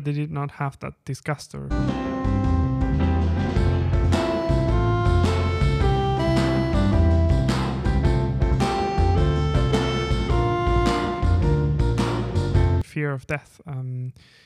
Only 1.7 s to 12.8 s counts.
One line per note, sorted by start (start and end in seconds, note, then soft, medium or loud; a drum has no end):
1.70 1.90 D4 medium
1.78 1.87 C2 medium
1.78 snare soft
1.78 closed hi-hat soft
1.86 2.06 E3 medium
1.86 2.07 G3 medium
1.86 2.07 C4 medium
1.86 3.37 C4 medium
1.86 2.08 E4 medium
1.86 2.07 G4 medium
1.86 2.08 G4 medium
1.86 2.08 C5 medium
1.86 snare loud
1.86 closed hi-hat medium
2.06 muted picked electric bass stroke soft
2.23 2.41 G2 medium
2.23 2.34 E3 medium
2.23 2.34 G3 medium
2.23 2.35 C4 medium
2.23 2.35 G4 medium
2.23 kick medium
2.23 closed hi-hat medium
2.43 2.60 E2 medium
2.43 2.63 E3 medium
2.43 2.63 G3 medium
2.43 2.63 C4 medium
2.43 2.64 G4 medium
2.43 kick medium
2.43 closed hi-hat medium
2.62 2.78 C2 medium
2.80 2.91 E3 medium
2.80 2.91 G3 medium
2.80 2.91 C4 medium
2.80 2.91 G4 medium
2.80 kick medium
2.80 closed hi-hat medium
2.90 2.99 D2 medium
2.90 snare soft
2.99 3.32 E2 medium
2.99 3.19 E3 loud
2.99 3.19 G3 loud
2.99 3.19 C4 medium
2.99 3.19 E4 medium
2.99 3.20 G4 medium
2.99 3.20 G4 loud
2.99 3.20 C5 medium
2.99 snare medium
3.20 snare medium
3.36 3.45 F#1 medium
3.36 3.46 E3 loud
3.36 3.46 G3 loud
3.36 3.47 C4 loud
3.36 3.47 G4 loud
3.36 snare medium
3.47 snare medium
3.54 3.97 F1 loud
3.54 3.74 F3 loud
3.54 3.75 A3 medium
3.54 3.75 C4 loud
3.54 3.75 A4 loud
3.54 kick loud
3.54 crash medium
3.54 tambourine medium
3.91 4.02 F3 medium
3.91 4.03 A3 medium
3.91 4.03 C4 medium
3.91 4.03 A4 loud
3.91 kick loud
3.91 closed hi-hat medium
4.03 4.11 F1 medium
4.03 closed hi-hat soft
4.11 4.31 F3 medium
4.11 4.31 A3 medium
4.11 4.31 C4 medium
4.11 4.73 E4 medium
4.11 4.31 F4 medium
4.11 4.32 A4 medium
4.11 4.32 C5 medium
4.11 snare loud
4.11 clap loud
4.11 closed hi-hat loud
4.11 tambourine loud
4.31 muted picked electric bass stroke soft
4.48 4.66 C2 medium
4.48 4.59 F3 medium
4.48 4.59 A3 medium
4.48 4.59 C4 medium
4.48 4.60 A4 medium
4.48 kick medium
4.48 closed hi-hat medium
4.48 tambourine soft
4.66 5.01 A1 medium
4.66 4.87 F3 medium
4.66 4.87 A3 medium
4.66 4.87 C4 medium
4.66 4.87 A4 loud
4.66 kick medium
4.66 closed hi-hat medium
4.66 tambourine soft
4.71 5.27 F4 medium
5.04 5.54 F1 medium
5.04 5.14 F3 medium
5.04 5.15 A3 medium
5.04 5.15 C4 medium
5.04 5.15 A4 medium
5.04 kick medium
5.04 closed hi-hat medium
5.04 tambourine medium
5.15 snare soft
5.23 5.43 F3 medium
5.23 5.43 A3 medium
5.23 5.43 C4 medium
5.23 5.44 C4 medium
5.23 5.44 F4 medium
5.23 5.44 A4 loud
5.23 5.44 A4 medium
5.23 5.84 A4 loud
5.23 5.44 C5 medium
5.23 snare loud
5.23 clap medium
5.23 closed hi-hat medium
5.23 tambourine medium
5.60 5.78 C#2 medium
5.60 5.70 F3 medium
5.60 5.71 A3 medium
5.60 5.71 C4 medium
5.60 5.71 A4 medium
5.60 kick medium
5.60 closed hi-hat medium
5.60 tambourine medium
5.79 6.21 C2 loud
5.79 5.99 E3 medium
5.79 5.99 G3 medium
5.79 5.99 C4 medium
5.79 6.00 G4 loud
5.79 6.19 G4 loud
5.79 kick loud
5.79 closed hi-hat medium
5.79 tambourine medium
6.16 6.27 E3 medium
6.16 6.27 G3 medium
6.16 6.27 C4 medium
6.16 6.75 E4 loud
6.16 6.28 G4 medium
6.16 closed hi-hat medium
6.16 tambourine soft
6.27 6.67 C2 loud
6.27 closed hi-hat soft
6.35 6.55 E3 medium
6.35 6.55 G3 medium
6.35 6.56 C4 medium
6.35 6.56 E4 loud
6.35 6.56 G4 medium
6.35 6.56 G4 loud
6.35 6.56 C5 medium
6.35 snare loud
6.35 clap loud
6.35 closed hi-hat medium
6.35 tambourine loud
6.73 6.90 G2 medium
6.73 6.83 E3 medium
6.73 6.83 G3 medium
6.73 6.83 C4 medium
6.73 6.94 D4 medium
6.73 6.84 G4 medium
6.73 kick medium
6.73 closed hi-hat medium
6.73 tambourine medium
6.92 7.25 E2 medium
6.92 7.11 E3 medium
6.92 7.12 G3 medium
6.92 7.12 C4 medium
6.92 7.48 E4 medium
6.92 7.12 G4 loud
6.92 kick medium
6.92 closed hi-hat medium
6.92 tambourine soft
7.11 closed hi-hat medium
7.29 7.78 C2 medium
7.29 7.39 E3 medium
7.29 7.39 G3 medium
7.29 7.40 C4 medium
7.29 7.40 G4 medium
7.29 kick loud
7.29 closed hi-hat medium
7.29 tambourine medium
7.48 7.67 E3 medium
7.48 7.68 G3 medium
7.48 7.68 C4 medium
7.48 7.68 E4 medium
7.48 7.68 G4 medium
7.48 7.68 A4 medium
7.48 7.68 C5 loud
7.48 snare loud
7.48 clap loud
7.48 closed hi-hat medium
7.48 tambourine loud
7.84 8.02 C#2 medium
7.84 7.95 E3 medium
7.84 7.95 G3 medium
7.84 7.96 C4 medium
7.84 7.96 G4 loud
7.84 kick medium
7.84 closed hi-hat medium
7.84 tambourine medium
8.03 8.45 C2 loud
8.03 8.23 F3 loud
8.03 8.23 A3 loud
8.03 8.24 C4 loud
8.03 8.24 A4 loud
8.03 kick loud
8.03 closed hi-hat medium
8.03 tambourine medium
8.40 8.51 F3 loud
8.40 8.51 A3 medium
8.40 8.51 C4 medium
8.40 8.52 A4 loud
8.40 kick medium
8.40 closed hi-hat medium
8.51 8.60 C2 medium
8.51 closed hi-hat soft
8.60 8.80 F3 medium
8.60 8.80 A3 medium
8.60 8.80 C4 medium
8.60 8.80 F4 medium
8.60 9.17 G4 medium
8.60 8.80 A4 loud
8.60 8.81 A4 medium
8.60 8.80 C5 loud
8.60 snare loud
8.60 clap loud
8.60 closed hi-hat medium
8.60 tambourine loud
8.80 muted picked electric bass stroke soft
8.96 9.14 F2 medium
8.96 9.07 F3 medium
8.96 9.07 A3 medium
8.96 9.08 C4 medium
8.96 9.08 A4 medium
8.96 kick medium
8.96 closed hi-hat medium
8.96 tambourine soft
9.16 9.49 D2 medium
9.16 9.36 F3 medium
9.16 9.36 A3 medium
9.16 9.36 C4 medium
9.16 9.72 A4 medium
9.16 9.37 C5 medium
9.16 kick medium
9.16 closed hi-hat medium
9.16 tambourine soft
9.36 closed hi-hat medium
9.53 10.03 C2 medium
9.53 9.63 F3 medium
9.53 9.64 A3 medium
9.53 9.64 C4 medium
9.53 9.64 F4 medium
9.53 9.64 C5 medium
9.53 9.63 D5 medium
9.53 kick medium
9.53 closed hi-hat medium
9.53 tambourine medium
9.64 9.73 E4 medium
9.64 9.73 C5 medium
9.72 9.92 F3 medium
9.72 9.92 A3 medium
9.72 9.92 C4 medium
9.72 9.91 C4 medium
9.72 9.92 F4 medium
9.72 10.31 A4 loud
9.72 9.91 A4 medium
9.72 9.93 A4 medium
9.72 9.93 C5 loud
9.72 snare loud
9.72 clap loud
9.72 closed hi-hat medium
9.72 tambourine loud
9.92 10.28 A3 medium
9.92 10.28 F4 medium
10.09 10.27 B1 medium
10.09 10.19 F3 medium
10.09 10.20 A3 medium
10.09 10.20 C4 medium
10.09 10.20 A4 medium
10.09 kick medium
10.09 closed hi-hat medium
10.09 tambourine medium
10.28 10.70 A#1 loud
10.28 10.48 F3 loud
10.28 10.48 A#3 medium
10.28 10.49 D4 medium
10.28 11.42 F4 loud
10.28 10.49 A#4 loud
10.28 kick loud
10.28 closed hi-hat medium
10.28 tambourine medium
10.65 10.76 F3 medium
10.65 10.76 A#3 medium
10.65 10.77 D4 medium
10.65 10.77 A#4 medium
10.65 kick medium
10.65 closed hi-hat medium
10.65 tambourine soft
10.76 10.84 A#1 medium
10.76 closed hi-hat soft
10.85 11.04 F3 medium
10.85 11.05 A#3 medium
10.85 11.05 D4 medium
10.85 11.05 F4 medium
10.85 11.05 A#4 loud
10.85 11.05 A#4 medium
10.85 11.05 D5 loud
10.85 snare loud
10.85 clap loud
10.85 closed hi-hat medium
10.85 tambourine loud
11.04 muted picked electric bass stroke soft
11.22 11.39 F2 medium
11.22 11.32 F3 medium
11.22 11.33 A#3 medium
11.22 11.33 D4 medium
11.22 11.33 F4 loud
11.22 kick medium
11.22 closed hi-hat medium
11.22 tambourine soft
11.41 11.74 D2 medium
11.41 11.60 F3 loud
11.41 11.61 A#3 loud
11.41 11.61 D4 medium
11.41 11.61 A#4 loud
11.41 kick medium
11.41 closed hi-hat medium
11.41 tambourine soft
11.78 12.28 A#1 medium
11.78 11.88 F3 medium
11.78 11.89 A#3 medium
11.78 11.89 D4 medium
11.78 11.89 A#4 medium
11.78 kick medium
11.78 closed hi-hat medium
11.78 tambourine medium
11.97 12.17 F3 medium
11.97 12.17 A#3 medium
11.97 12.17 D4 medium
11.97 12.17 F4 medium
11.97 12.17 A#4 medium
11.97 12.18 A#4 loud
11.97 12.18 D5 medium
11.97 snare loud
11.97 clap medium
11.97 closed hi-hat medium
11.97 tambourine medium
12.34 12.51 F#1 medium
12.34 12.44 F3 medium
12.34 12.45 A#3 medium
12.34 12.45 D4 medium
12.34 12.45 A#4 medium
12.34 closed hi-hat medium
12.34 tambourine medium
12.54 12.82 F1 loud
12.54 12.73 F3 loud
12.54 12.74 A3 medium
12.54 12.74 C4 loud
12.54 12.74 A4 loud
12.54 kick loud
12.54 closed hi-hat medium
12.54 tambourine medium